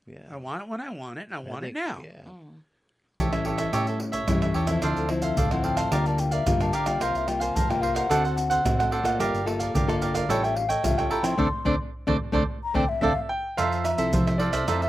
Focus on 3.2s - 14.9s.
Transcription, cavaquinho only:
Already playing: G4
3.20 A4 C#5 E5
3.32 A4 C#5 E5
3.45 G4 A4 C#5 E5
3.57 A4 C#5 E5
3.73 G4 A4 C#5 E5
3.87 A4 C#5 E5
4.00 muted cavaquinho stroke
4.12 A4 C#5 E5
4.42 A4 C#5 E5
4.54 G4 A4 C#5 E5
4.67 A4 C#5 E5
4.82 D4 A4 C5 F5
5.10 muted cavaquinho stroke
5.22 A4 C5 F5
5.37 D4 A4 C5 F5
5.51 A4 C5 F5
5.63 D4 A4 C5 F5
5.77 A4 C5 F5
5.91 G4 A#4 D5 F5
6.06 A#4 D5 F5
6.18 muted cavaquinho stroke
6.31 A#4 D5 F5
6.60 A#4 D5 F5
6.73 G4 A#4 D5 F5
6.86 A#4 D5 F5
7.00 F4 A#4 C5 F5
7.27 muted cavaquinho stroke
7.40 A#4 C5 F5
7.55 F4 A#4 C5 F5
7.70 A#4 C5 F5
7.82 F4 A#4 C5 F5
7.95 A#4 C5 F5
8.10 D4 A4 C5 F#5
8.24 C5 F#5
8.37 muted cavaquinho stroke
8.50 A4 C5 F#5
8.79 A4 C5 F#5
8.91 D4 A4 C5 F#5
9.05 A4 C5 F#5
9.20 G4 A#4 D5 F5
9.46 muted cavaquinho stroke
9.59 A#4 D5 F5
9.75 G4 A#4 D5 F5
9.89 A#4 D5 F5
10.01 G4 A#4 D5 F5
10.14 A#4 D5 F5
10.29 E4 A4 C#5 G5
10.43 A4 C#5 G5
10.56 muted cavaquinho stroke
10.69 A4 C#5 G5
10.98 A4 C#5 G5
11.10 E4 A4 C#5 G5
11.24 A4 C#5 G5
11.38 A4 C5 D5
11.66 A4 C5 D5
12.07 A4 C5 D5
12.33 A4 C5 D5
12.75 A4 C5 D5
13.03 A4 C5 D5
13.57 F4 A4 C5 E5
13.85 muted cavaquinho stroke
13.98 A4 C5 E5
14.13 F4 A4 C5 E5
14.27 A4 C5 E5
14.39 F4 A4 C5 E5
14.53 A4 C5 E5
14.68 F4 A4 C5 E5
14.82 A4 C5 E5

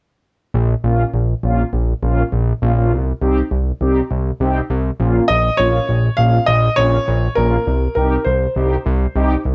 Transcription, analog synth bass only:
0.54 A#1
0.84 A#1
1.14 A#1
1.43 A#1
1.73 A#1
2.03 A#1
2.32 A#1
2.62 A#1
2.92 C2
3.22 C2
3.51 C2
3.81 C2
4.11 C2
4.40 C2
4.70 C2
5.00 A#1
5.29 A#1
5.59 A#1
5.89 A#1
6.18 A#1
6.48 A#1
6.78 A#1
7.08 A#1
7.37 A#1
7.67 C2
7.97 C2
8.26 C2
8.56 C2
8.86 C2
9.16 C2
9.45 C2

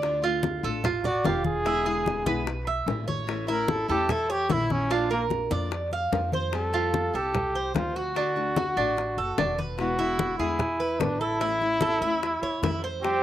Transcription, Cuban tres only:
Already playing: D5
0.24 F4
0.64 A4
0.85 F4
1.05 D5
1.25 F4
1.66 E4
1.86 G#4
2.27 B4
2.67 E5
3.08 C#5
3.48 E4
3.89 A4
4.10 E4
4.30 C#5
4.50 E4
4.91 F4
5.11 A#4
5.52 D5
5.93 F5
6.33 C5
6.74 F4
7.15 A4
7.55 C5
7.96 F#4
8.16 D4
8.57 F#4
8.77 D4
9.18 A4
9.38 D4
9.59 B4
9.99 E4
10.40 G#4
10.80 B4
11.21 A4
11.41 E4
11.82 A4
12.02 E4
12.43 C#5
12.63 E4
12.84 C5

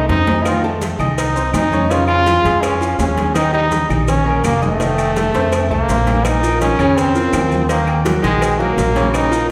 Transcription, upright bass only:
0.09 F2
0.99 C2
1.54 F2
2.45 F2
2.99 D#2
3.90 A#1
4.44 F1
5.34 F2
5.71 C2
5.88 A#1
6.79 F2
7.33 D#2
8.23 A#1
8.77 A#1

